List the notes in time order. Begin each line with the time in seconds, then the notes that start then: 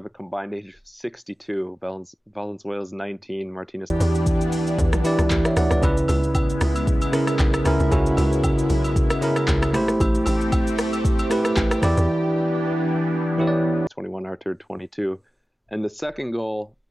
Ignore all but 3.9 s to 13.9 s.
Already playing: E3 B3 D4 E4 G4 D5
4.00 E2, open hi-hat, shaker
4.15 shaker
4.26 kick, shaker
4.41 shaker
4.52 D2, open hi-hat, shaker
4.67 shaker
4.79 E2, kick, shaker
4.93 B1, cross-stick, shaker
5.04 E3 E4 G4 D5, open hi-hat, shaker
5.19 C#2, cross-stick, shaker
5.30 D2, kick, clap, shaker
5.45 C#5 E5, cross-stick, shaker
5.57 D2 D5 F#5, cross-stick, open hi-hat, shaker
5.71 C#2 B4 D5, cross-stick, shaker
5.82 C#2 C#3 G#3 B3 C#4 E4 B4, kick, high agogo, shaker
5.97 shaker
6.08 C#2, open hi-hat, high agogo, shaker
6.24 shaker
6.35 kick, high agogo, low woodblock, shaker
6.50 shaker
6.61 C#2, cross-stick, open hi-hat, shaker
6.76 high agogo, shaker
6.87 kick, shaker
7.01 high agogo, shaker
7.12 C#3 C#4 E4 A#4, cross-stick, open hi-hat, shaker
7.27 cross-stick, high agogo, shaker
7.39 B1, kick, clap, low woodblock, shaker
7.54 cross-stick, high agogo, shaker
7.64 C#2 C#3 C#4 E4 A#4, cross-stick, open hi-hat, shaker
7.80 C#2, shaker
7.90 C#2 C#3 C#4 E4 F#4, kick, high agogo, shaker
8.06 shaker
8.17 C#2, open hi-hat, high agogo, shaker
8.32 shaker
8.44 kick, high agogo, low woodblock, shaker
8.58 shaker
8.70 B1, open hi-hat, shaker
8.84 high agogo, shaker
8.96 kick, shaker
9.10 cross-stick, high agogo, shaker
9.21 C#3 C#4 E4 A#4, open hi-hat, shaker
9.36 cross-stick, high agogo, shaker
9.48 C#2, kick, clap, low woodblock, shaker
9.62 cross-stick, high agogo, shaker
9.73 A1 A3 C4 E4 G4 C5, cross-stick, open hi-hat, shaker
9.88 cross-stick, shaker
10.00 A1, kick, high agogo, shaker
10.15 shaker
10.26 A1, open hi-hat, high agogo, shaker
10.41 shaker
10.52 kick, high agogo, low woodblock, shaker
10.67 shaker
10.78 B1, cross-stick, open hi-hat, shaker
10.93 high agogo, shaker
11.05 kick, shaker
11.19 high agogo, shaker
11.30 A3 E4 G4 B4, cross-stick, open hi-hat, shaker
11.45 cross-stick, high agogo, shaker
11.57 A1, kick, clap, low woodblock, shaker
11.71 cross-stick, high agogo, shaker
11.82 E2 E3 B3 D4 E4 G4 D5, cross-stick, open hi-hat, shaker
11.97 E2, shaker
13.38 E3 E4 G4 C#5
13.47 D5